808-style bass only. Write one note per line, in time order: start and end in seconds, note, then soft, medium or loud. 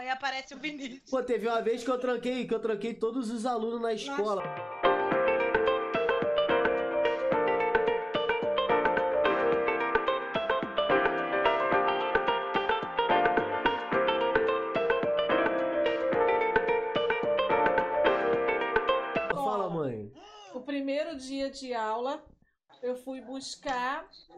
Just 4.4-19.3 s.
5.12 5.42 C2 loud
5.55 5.63 C2 loud
5.95 6.14 A1 loud
6.22 6.52 A#1 loud
6.65 6.84 C2 medium
7.32 7.62 A#1 loud
7.75 7.84 A#1 loud
8.15 8.34 A1 medium
8.42 8.73 C2 loud
8.85 8.94 A#1 medium
8.97 9.26 A#1 medium
9.25 9.84 C2 loud
10.35 10.55 C2 loud
10.62 10.93 C2 loud
11.05 11.25 A1 medium
11.72 12.03 G1 loud
12.15 12.24 G1 loud
12.55 12.75 F1 medium
12.83 13.13 A1 loud
13.25 13.34 G1 medium
13.37 13.57 G2 medium
13.65 13.76 F2 loud
13.93 14.23 C2 loud
14.35 14.44 C2 loud
14.75 14.95 A1 loud
15.03 15.33 A#1 loud
15.45 15.65 C2 medium
16.13 16.43 A#1 loud
16.56 16.64 A#1 loud
16.96 17.15 A1 medium
17.23 17.53 C2 loud
17.66 17.75 A#1 medium
17.78 18.07 A#1 medium
18.06 18.64 C2 loud
19.16 19.32 C2 medium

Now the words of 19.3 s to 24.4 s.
escola. Fala, mãe. O primeiro dia de aula, eu fui buscar